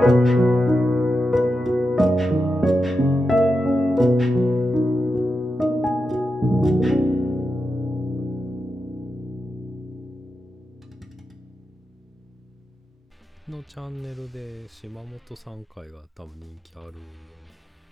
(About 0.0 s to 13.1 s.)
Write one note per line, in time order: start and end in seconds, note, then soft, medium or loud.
0.02 1.95 B2 medium
0.02 1.31 B4 medium
0.37 1.62 F#3 soft
0.67 1.94 D#4 soft
1.33 2.00 B4 medium
1.66 1.98 F#4 soft
1.98 2.61 F#2 soft
1.98 2.66 D#5 medium
2.31 2.63 D#3 soft
2.63 3.94 F#2 soft
2.63 3.31 C#5 medium
2.98 3.96 C#3 soft
3.29 3.97 A#3 soft
3.29 4.00 E5 medium
3.66 3.98 C#4 soft
3.98 6.59 B2 medium
3.98 6.04 B4 medium
4.35 6.04 F#3 soft
4.74 5.58 D#4 soft
5.14 6.10 F#4 soft
5.60 6.60 D#4 soft
5.60 5.82 D#5 soft
5.84 6.59 G#5 soft
6.11 6.61 F#4 soft
6.42 10.77 B1 soft
6.51 10.86 F#2 soft
6.61 10.96 D#3 soft
6.61 10.98 F#4 soft
6.70 11.05 F#3 soft
6.80 11.15 B3 soft
6.90 11.24 C#4 soft